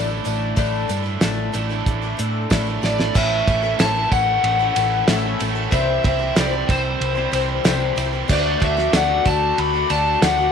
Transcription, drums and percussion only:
0.10 tambourine
0.25 closed hi-hat, tambourine
0.57 kick, closed hi-hat, tambourine
0.74 tambourine
0.89 closed hi-hat, tambourine
1.06 tambourine
1.21 snare, closed hi-hat, tambourine
1.54 closed hi-hat, tambourine
1.70 tambourine
1.86 kick, closed hi-hat, tambourine
2.03 tambourine
2.18 closed hi-hat, tambourine
2.50 kick, snare, closed hi-hat, tambourine
2.67 tambourine
2.83 snare, tambourine
2.99 snare, tambourine
3.15 kick, crash, tambourine
3.48 kick, ride, tambourine
3.79 snare, ride, tambourine
4.12 kick, ride, tambourine
4.44 ride
4.76 ride, tambourine
5.08 snare, ride, tambourine
5.40 ride, tambourine
5.72 kick, ride, tambourine
6.04 kick, ride, tambourine
6.36 snare, ride, tambourine
6.69 kick, ride, tambourine
7.01 ride
7.33 ride, tambourine
7.65 snare, ride, tambourine
7.97 ride, tambourine
8.29 kick, tambourine, crash
8.62 kick, ride, tambourine
8.78 snare
8.93 snare, ride, tambourine
9.25 kick, ride, tambourine
9.58 ride
9.90 ride, tambourine
10.22 snare, ride, tambourine

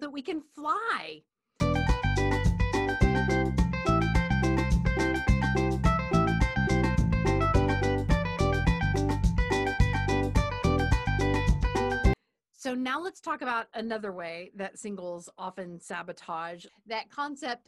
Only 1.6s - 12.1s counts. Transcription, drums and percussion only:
1.60 closed hi-hat, high conga
1.74 closed hi-hat, shekere
1.87 kick, cross-stick, closed hi-hat, muted conga, low agogo, shekere
2.02 shekere
2.16 closed hi-hat, shekere
2.31 cross-stick, closed hi-hat, low agogo, shekere
2.44 kick, closed hi-hat, muted conga, high conga, low conga, shekere
2.59 kick, shekere
2.73 cross-stick, closed hi-hat, low agogo, shekere
2.88 closed hi-hat, shekere
3.01 kick, closed hi-hat, muted conga, shekere
3.16 cross-stick, low agogo
3.30 closed hi-hat, muted conga, shekere
3.45 closed hi-hat
3.58 kick, cross-stick, closed hi-hat, high conga, low agogo, shekere
3.86 closed hi-hat, shekere
4.02 closed hi-hat, shekere
4.15 kick, cross-stick, closed hi-hat, muted conga, high conga, low agogo, shekere
4.31 shekere
4.43 closed hi-hat, shekere
4.57 cross-stick, closed hi-hat, low agogo, shekere
4.71 kick, closed hi-hat, muted conga, high conga, shekere
4.86 kick, shekere
4.99 cross-stick, closed hi-hat, low agogo, shekere
5.15 closed hi-hat, shekere
5.28 kick, closed hi-hat, muted conga, shekere
5.42 cross-stick, low agogo, shekere
5.56 closed hi-hat, muted conga, shekere
5.71 closed hi-hat, shekere
5.84 kick, cross-stick, closed hi-hat, high conga, low agogo, shekere
6.13 closed hi-hat, high conga, shekere
6.27 closed hi-hat, shekere
6.40 kick, cross-stick, closed hi-hat, muted conga, low agogo, shekere
6.69 closed hi-hat, shekere
6.84 cross-stick, closed hi-hat, low agogo
6.98 kick, closed hi-hat, muted conga, high conga, low conga, shekere
7.13 kick
7.26 cross-stick, closed hi-hat, low agogo, shekere
7.41 closed hi-hat
7.54 kick, closed hi-hat, muted conga, shekere
7.68 cross-stick, low agogo
7.82 closed hi-hat, muted conga, shekere
7.98 closed hi-hat
8.09 kick, cross-stick, closed hi-hat, high conga, low agogo, shekere
8.38 closed hi-hat, shekere
8.54 closed hi-hat, shekere
8.67 kick, cross-stick, closed hi-hat, muted conga, high conga, low agogo, shekere
8.82 shekere
8.95 closed hi-hat, shekere
9.09 cross-stick, closed hi-hat, low agogo, shekere
9.24 kick, closed hi-hat, muted conga, high conga, shekere
9.38 kick, shekere
9.50 cross-stick, closed hi-hat, low agogo, shekere
9.66 closed hi-hat, shekere
9.79 kick, closed hi-hat, muted conga, shekere
9.93 cross-stick, low agogo
10.08 closed hi-hat, muted conga, shekere
10.23 closed hi-hat
10.35 kick, cross-stick, closed hi-hat, high conga, low agogo, shekere
10.64 closed hi-hat, high conga, shekere
10.78 closed hi-hat, shekere
10.91 kick, cross-stick, closed hi-hat, muted conga, low agogo, shekere
11.06 shekere
11.19 closed hi-hat, shekere
11.34 cross-stick, closed hi-hat, low agogo, shekere
11.47 kick, closed hi-hat, muted conga, high conga, low conga, shekere
11.61 kick, shekere
11.75 cross-stick, closed hi-hat, low agogo, shekere
11.90 closed hi-hat, shekere
12.04 kick, closed hi-hat, muted conga, shekere

